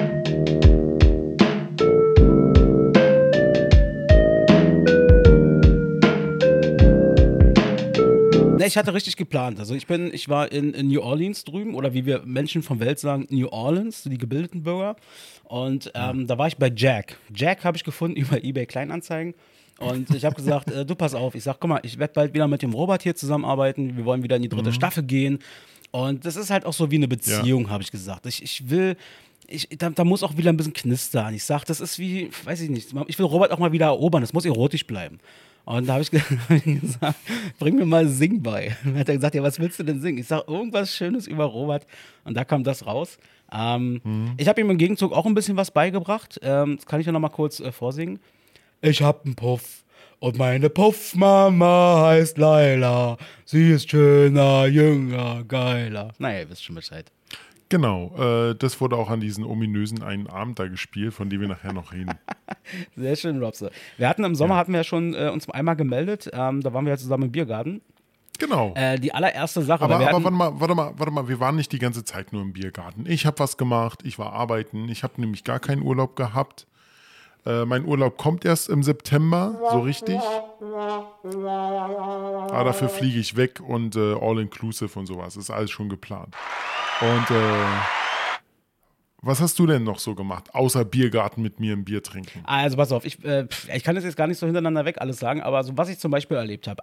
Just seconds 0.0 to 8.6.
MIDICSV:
0, 0, Header, 1, 5, 480
1, 0, Start_track
1, 0, Tempo, 769231
1, 1357, Time_signature, 4, 2, 24, 8
1, 5356, End_track
2, 0, Start_track
2, 0, Title_t, "Soft synth lead"
2, 0, Program_c, 0, 80
2, 0, Note_on_c, 0, 75, 100
2, 379, Note_off_c, 0, 75, 0
2, 1126, Note_on_c, 0, 69, 115
2, 1847, Note_on_c, 0, 72, 114
2, 1856, Note_off_c, 0, 69, 0
2, 2076, Note_on_c, 0, 74, 111
2, 2085, Note_off_c, 0, 72, 0
2, 2554, Note_on_c, 0, 75, 114
2, 2563, Note_off_c, 0, 74, 0
2, 3032, Note_on_c, 0, 71, 111
2, 3042, Note_off_c, 0, 75, 0
2, 3275, Note_on_c, 0, 70, 98
2, 3284, Note_off_c, 0, 71, 0
2, 3756, Note_off_c, 0, 70, 0
2, 3761, Note_on_c, 0, 70, 105
2, 4006, Note_on_c, 0, 72, 100
2, 4016, Note_off_c, 0, 70, 0
2, 4962, Note_off_c, 0, 72, 0
2, 4982, Note_on_c, 0, 69, 104
2, 5356, Note_off_c, 0, 69, 0
2, 5356, End_track
3, 0, Start_track
3, 0, Title_t, "Tine electric piano"
3, 0, Program_c, 1, 4
3, 0, Control_c, 1, 64, 127
3, 0, Note_on_c, 1, 50, 53
3, 0, Note_on_c, 1, 51, 60
3, 0, Note_on_c, 1, 55, 53
3, 0, Note_on_c, 1, 58, 61
3, 0, Note_on_c, 1, 65, 71
3, 1334, Note_off_c, 1, 51, 0
3, 1336, Note_off_c, 1, 55, 0
3, 1340, Note_off_c, 1, 58, 0
3, 1345, Note_off_c, 1, 50, 0
3, 1349, Note_off_c, 1, 65, 0
3, 1357, Note_on_c, 1, 50, 59
3, 1364, Control_c, 1, 64, 0
3, 1366, Note_on_c, 1, 55, 55
3, 1375, Note_on_c, 1, 57, 54
3, 1379, Note_on_c, 1, 60, 58
3, 1389, Note_on_c, 1, 63, 57
3, 1420, Note_off_c, 1, 63, 0
3, 1431, Note_on_c, 1, 64, 71
3, 1458, Control_c, 1, 64, 127
3, 2772, Note_off_c, 1, 50, 0
3, 2777, Note_off_c, 1, 55, 0
3, 2781, Note_off_c, 1, 57, 0
3, 2783, Note_off_c, 1, 60, 0
3, 2796, Note_on_c, 1, 52, 67
3, 2800, Note_on_c, 1, 54, 62
3, 2802, Note_on_c, 1, 56, 54
3, 2807, Control_c, 1, 64, 0
3, 2807, Note_on_c, 1, 59, 56
3, 2809, Note_off_c, 1, 64, 0
3, 2812, Note_on_c, 1, 63, 79
3, 2912, Control_c, 1, 64, 127
3, 3271, Note_on_c, 1, 51, 64
3, 3276, Note_on_c, 1, 53, 53
3, 3277, Note_off_c, 1, 52, 0
3, 3279, Note_off_c, 1, 54, 0
3, 3280, Note_off_c, 1, 56, 0
3, 3282, Note_off_c, 1, 59, 0
3, 3285, Note_off_c, 1, 63, 0
3, 3285, Note_on_c, 1, 55, 64
3, 3286, Control_c, 1, 64, 0
3, 3292, Note_on_c, 1, 58, 55
3, 3304, Note_on_c, 1, 62, 73
3, 3384, Control_c, 1, 64, 127
3, 4215, Note_off_c, 1, 51, 0
3, 4217, Note_off_c, 1, 53, 0
3, 4219, Note_on_c, 1, 48, 57
3, 4222, Note_off_c, 1, 55, 0
3, 4226, Note_off_c, 1, 58, 0
3, 4226, Note_on_c, 1, 51, 38
3, 4232, Note_off_c, 1, 62, 0
3, 4234, Note_on_c, 1, 55, 58
3, 4243, Note_on_c, 1, 57, 50
3, 4245, Control_c, 1, 64, 0
3, 4253, Note_on_c, 1, 62, 61
3, 4268, Note_on_c, 1, 52, 52
3, 4278, Note_off_c, 1, 51, 0
3, 4354, Control_c, 1, 64, 127
3, 5169, Note_off_c, 1, 48, 0
3, 5176, Note_off_c, 1, 55, 0
3, 5178, Note_off_c, 1, 52, 0
3, 5181, Note_off_c, 1, 57, 0
3, 5185, Note_on_c, 1, 52, 70
3, 5186, Note_off_c, 1, 62, 0
3, 5191, Note_on_c, 1, 57, 57
3, 5200, Note_on_c, 1, 60, 51
3, 5206, Control_c, 1, 64, 0
3, 5209, Note_on_c, 1, 62, 62
3, 5216, Note_on_c, 1, 67, 68
3, 5320, Control_c, 1, 64, 127
3, 5356, Note_off_c, 1, 52, 0
3, 5356, Note_off_c, 1, 57, 0
3, 5356, Note_off_c, 1, 60, 0
3, 5356, Note_off_c, 1, 62, 0
3, 5356, Note_off_c, 1, 67, 0
3, 5356, End_track
4, 0, Start_track
4, 0, Title_t, "Tuba"
4, 0, Program_c, 2, 58
4, 55, Note_on_c, 2, 39, 42
4, 95, Note_off_c, 2, 39, 0
4, 157, Note_on_c, 2, 39, 92
4, 852, Note_off_c, 2, 39, 0
4, 1121, Note_on_c, 2, 34, 80
4, 1248, Note_off_c, 2, 34, 0
4, 1357, Note_on_c, 2, 36, 100
4, 1812, Note_off_c, 2, 36, 0
4, 1980, Note_on_c, 2, 35, 41
4, 2020, Note_off_c, 2, 35, 0
4, 2077, Note_on_c, 2, 35, 83
4, 2301, Note_off_c, 2, 35, 0
4, 2454, Note_on_c, 2, 33, 48
4, 2495, Note_off_c, 2, 33, 0
4, 2562, Note_on_c, 2, 33, 92
4, 2783, Note_off_c, 2, 33, 0
4, 2795, Note_on_c, 2, 40, 99
4, 3150, Note_off_c, 2, 40, 0
4, 3177, Note_on_c, 2, 34, 75
4, 3271, Note_off_c, 2, 34, 0
4, 3278, Note_on_c, 2, 39, 88
4, 3578, Note_off_c, 2, 39, 0
4, 3897, Note_on_c, 2, 39, 39
4, 3938, Note_off_c, 2, 39, 0
4, 3998, Note_on_c, 2, 39, 68
4, 4221, Note_off_c, 2, 39, 0
4, 4246, Note_on_c, 2, 36, 93
4, 4697, Note_off_c, 2, 36, 0
4, 4965, Note_on_c, 2, 35, 79
4, 5090, Note_off_c, 2, 35, 0
4, 5203, Note_on_c, 2, 36, 99
4, 5356, Note_off_c, 2, 36, 0
4, 5356, End_track
5, 0, Start_track
5, 0, Title_t, "Drums"
5, 159, Note_on_c, 9, 42, 68
5, 221, Note_off_c, 9, 42, 0
5, 292, Note_on_c, 9, 42, 41
5, 354, Note_off_c, 9, 42, 0
5, 389, Note_on_c, 9, 42, 79
5, 402, Note_on_c, 9, 36, 99
5, 452, Note_off_c, 9, 42, 0
5, 465, Note_off_c, 9, 36, 0
5, 629, Note_on_c, 9, 42, 62
5, 638, Note_on_c, 9, 36, 78
5, 691, Note_off_c, 9, 42, 0
5, 700, Note_off_c, 9, 36, 0
5, 869, Note_on_c, 9, 42, 82
5, 878, Note_on_c, 9, 38, 105
5, 932, Note_off_c, 9, 42, 0
5, 940, Note_off_c, 9, 38, 0
5, 1114, Note_on_c, 9, 42, 70
5, 1176, Note_off_c, 9, 42, 0
5, 1350, Note_on_c, 9, 42, 74
5, 1356, Note_on_c, 9, 36, 111
5, 1413, Note_off_c, 9, 42, 0
5, 1418, Note_off_c, 9, 36, 0
5, 1593, Note_on_c, 9, 42, 60
5, 1596, Note_on_c, 9, 36, 78
5, 1655, Note_off_c, 9, 42, 0
5, 1658, Note_off_c, 9, 36, 0
5, 1838, Note_on_c, 9, 42, 73
5, 1843, Note_on_c, 9, 38, 95
5, 1901, Note_off_c, 9, 42, 0
5, 1905, Note_off_c, 9, 38, 0
5, 2079, Note_on_c, 9, 42, 64
5, 2142, Note_off_c, 9, 42, 0
5, 2213, Note_on_c, 9, 42, 45
5, 2275, Note_off_c, 9, 42, 0
5, 2317, Note_on_c, 9, 42, 77
5, 2325, Note_on_c, 9, 36, 94
5, 2379, Note_off_c, 9, 42, 0
5, 2387, Note_off_c, 9, 36, 0
5, 2552, Note_on_c, 9, 42, 54
5, 2560, Note_on_c, 9, 36, 85
5, 2615, Note_off_c, 9, 42, 0
5, 2622, Note_off_c, 9, 36, 0
5, 2794, Note_on_c, 9, 42, 81
5, 2803, Note_on_c, 9, 38, 101
5, 2857, Note_off_c, 9, 42, 0
5, 2865, Note_off_c, 9, 38, 0
5, 3041, Note_on_c, 9, 42, 71
5, 3103, Note_off_c, 9, 42, 0
5, 3177, Note_on_c, 9, 36, 92
5, 3239, Note_off_c, 9, 36, 0
5, 3274, Note_on_c, 9, 42, 67
5, 3277, Note_on_c, 9, 36, 102
5, 3336, Note_off_c, 9, 42, 0
5, 3339, Note_off_c, 9, 36, 0
5, 3512, Note_on_c, 9, 42, 49
5, 3517, Note_on_c, 9, 36, 80
5, 3575, Note_off_c, 9, 42, 0
5, 3579, Note_off_c, 9, 36, 0
5, 3759, Note_on_c, 9, 42, 75
5, 3763, Note_on_c, 9, 38, 100
5, 3821, Note_off_c, 9, 42, 0
5, 3825, Note_off_c, 9, 38, 0
5, 3997, Note_on_c, 9, 42, 67
5, 4059, Note_off_c, 9, 42, 0
5, 4134, Note_on_c, 9, 42, 42
5, 4196, Note_off_c, 9, 42, 0
5, 4234, Note_on_c, 9, 42, 83
5, 4245, Note_on_c, 9, 36, 97
5, 4296, Note_off_c, 9, 42, 0
5, 4307, Note_off_c, 9, 36, 0
5, 4474, Note_on_c, 9, 42, 52
5, 4480, Note_on_c, 9, 36, 72
5, 4537, Note_off_c, 9, 42, 0
5, 4543, Note_off_c, 9, 36, 0
5, 4621, Note_on_c, 9, 36, 91
5, 4683, Note_off_c, 9, 36, 0
5, 4715, Note_on_c, 9, 42, 79
5, 4724, Note_on_c, 9, 38, 112
5, 4778, Note_off_c, 9, 42, 0
5, 4786, Note_off_c, 9, 38, 0
5, 4855, Note_on_c, 9, 42, 50
5, 4917, Note_off_c, 9, 42, 0
5, 4957, Note_on_c, 9, 42, 66
5, 5020, Note_off_c, 9, 42, 0
5, 5195, Note_on_c, 9, 42, 67
5, 5258, Note_off_c, 9, 42, 0
5, 5356, End_track
0, 0, End_of_file